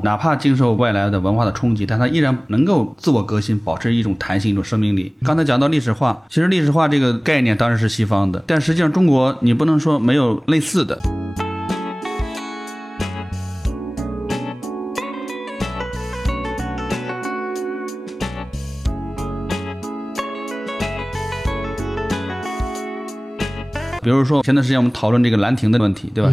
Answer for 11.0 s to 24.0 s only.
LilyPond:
<<
  \new Staff \with { instrumentName = "Horn section" } { \time 4/4 \key fis \minor \tempo 4 = 92 <a e'' gis''>1 | <b' cis''>1~ | <b' cis''>1 | <gis' e''>1~ |
<gis' e''>1 | }
  \new Staff \with { instrumentName = "Clean electric guitar" } { \time 4/4 \key fis \minor r8 a'4 fis'16 e'16 fis'2~ | fis'4 r4 cis''16 bis'16 b'16 cis''16 e''16 b'16 a'16 b'16 | cis''16 a'16 fis'16 a'16 b'16 fis'16 fis'4 r4. | r2 cis''16 cis''16 b'16 cis''16 e''16 b'16 a'16 b'16 |
cis''16 a'16 fis'16 a'16 b'16 fis'16 fis'4 r4 e'16 eis'16 | }
  \new Staff \with { instrumentName = "Clean electric guitar" } { \time 4/4 \key fis \minor r4 <a cis' e' gis'>8 r4. <a cis' e' gis'>8 r8 | r4 <fis cis' d' a'>8 r4. <fis cis' d' a'>8 r8 | r4 <fis cis' d' a'>8 r4. <fis cis' d' a'>8 r8 | r4 <a cis' e' gis'>8 r4. <a cis' e' gis'>8 r8 |
r4 <a cis' e' gis'>8 r4. <a cis' e' gis'>8 r8 | }
  \new Staff \with { instrumentName = "Tine electric piano" } { \time 4/4 \key fis \minor <a cis' e' gis'>8 <a cis' e' a'>8. r16 <a cis' e' gis'>4. r4 | <a cis' d' fis'>8 <a cis' d' gis'>8. r16 <a cis' d' fis'>4. r4 | <a cis' d' fis'>8 <a cis' d' fis'>8. r16 <a cis' d' fis'>4. r4 | <a cis' e' gis'>8 <a cis' e' gis'>8. r16 <a cis' e' gis'>4. r4 |
<a cis' e' a'>8 <a cis' e' gis'>8. r16 <a cis' e' gis'>4. r4 | }
  \new Staff \with { instrumentName = "Fingered electric bass" } { \clef bass \time 4/4 \key fis \minor fis,8 fis,8 fis8 r4. fis,8 fis,8 | b,,8 b,,8 b,8 r4. b,,8 b,,8 | b,,8 b,,8 b,8 r4. b,,8 cis,8 | fis,,8 fis,,8 fis,8 r4. fis,,8 fis,,8 |
fis,,8 fis,,8 fis,8 r4. fis,,8 fis,,8 | }
  \new DrumStaff \with { instrumentName = "Drums" } \drummode { \time 4/4 <hh bd>8 hh8 <hh sn>8 hho16 bd16 hh8 hh8 <hh sn>8 hho8 | <hh bd>8 hh8 <hh sn>8 hh8 hh8 hh8 <hh sn>8 hho8 | <hh bd>16 sn16 hh8 <hh sn>8 hh8 hh8 hh16 sn16 <hh sn>8 hho8 | <hh bd>8 hh8 <hh sn>8 hh8 hh8 hh16 sn16 <hh sn>8 <hho sn>8 |
<hh bd>8 hh8 <hh sn>8 hho16 bd16 hh8 hh8 <hh sn>8 hho8 | }
>>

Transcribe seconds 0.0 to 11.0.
哪怕经受外来的文化的冲击，但它依然能够自我革新，保持一种弹性、一种生命力。刚才讲到历史化，其实历史化这个概念当然是西方的，但实际上中国你不能说没有类似的。